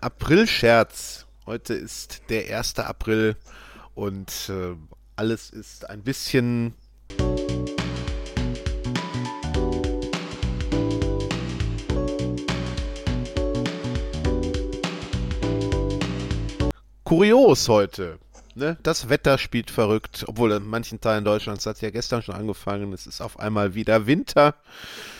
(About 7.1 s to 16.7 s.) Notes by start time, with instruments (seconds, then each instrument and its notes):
Already playing: fm electric piano D4 E4 G4 B4
7.19 picked electric bass B1, fm electric piano D4 F#4 A4 C#5, kick, closed hi-hat
7.37 closed hi-hat
7.49 picked electric bass B1, closed hi-hat
7.67 closed hi-hat
7.78 picked electric bass B1, snare, clap, closed hi-hat
7.96 closed hi-hat
8.08 kick, closed hi-hat
8.26 closed hi-hat
8.37 picked electric bass B2, kick, snare, closed hi-hat
8.55 closed hi-hat
8.66 muted picked electric bass stroke, kick, closed hi-hat
8.84 picked electric bass B2, closed hi-hat
8.95 fm electric piano B5, snare, clap, closed hi-hat
9.14 picked electric bass B2, fm electric piano B5, closed hi-hat
9.25 fm electric piano A5, closed hi-hat
9.43 picked electric bass D#2, fm electric piano F#5, closed hi-hat
9.54 picked electric bass E2, fm electric piano D4 F#4 G4 B4, kick, closed hi-hat
9.72 closed hi-hat
9.84 kick, closed hi-hat
10.02 muted picked electric bass stroke, closed hi-hat
10.13 snare, clap, closed hi-hat
10.31 muted picked electric bass stroke, closed hi-hat
10.43 picked electric bass B1, kick, closed hi-hat
10.61 kick, closed hi-hat
10.72 picked electric bass A1, fm electric piano D4 E4 G4 B4, snare, closed hi-hat
10.91 closed hi-hat
11.02 picked electric bass G1, fm electric piano D4 E4 G4 B4, kick, closed hi-hat
11.20 closed hi-hat
11.31 picked electric bass B1, snare, clap, closed hi-hat
11.49 closed hi-hat
11.60 picked electric bass A1, kick, closed hi-hat
11.78 closed hi-hat
11.89 picked electric bass B1, fm electric piano D4 F#4 A4 B4, kick, closed hi-hat
11.96 fm electric piano C#5
12.08 closed hi-hat
12.19 picked electric bass B1, closed hi-hat
12.38 closed hi-hat
12.48 picked electric bass B1, snare, clap, closed hi-hat
12.66 closed hi-hat
12.77 kick, closed hi-hat
12.96 closed hi-hat
13.07 picked electric bass B2, kick, snare, closed hi-hat
13.25 closed hi-hat
13.36 fm electric piano D4 F#4 A4 C#5, muted picked electric bass stroke, kick, closed hi-hat
13.55 picked electric bass B2, closed hi-hat
13.66 snare, clap, closed hi-hat
13.84 picked electric bass B2, closed hi-hat
13.95 kick, closed hi-hat
14.13 picked electric bass D#2, closed hi-hat
14.24 picked electric bass E2, fm electric piano D4 F#4 G4 B4, kick, closed hi-hat
14.43 closed hi-hat
14.54 kick, closed hi-hat
14.73 muted picked electric bass stroke, closed hi-hat
14.83 snare, clap, closed hi-hat
15.02 muted picked electric bass stroke, closed hi-hat
15.13 picked electric bass B1, kick, closed hi-hat
15.31 kick, closed hi-hat
15.42 picked electric bass A1, fm electric piano D4 E4 G4 B4, snare, closed hi-hat
15.61 closed hi-hat
15.72 picked electric bass G1, fm electric piano D4 E4 G4 B4, kick, closed hi-hat
15.90 closed hi-hat
16.01 picked electric bass B1, snare, clap, closed hi-hat
16.20 closed hi-hat
16.31 picked electric bass A1, kick, closed hi-hat
16.49 closed hi-hat
16.60 picked electric bass B1, fm electric piano D4 F#4 A4 C#5, kick, closed hi-hat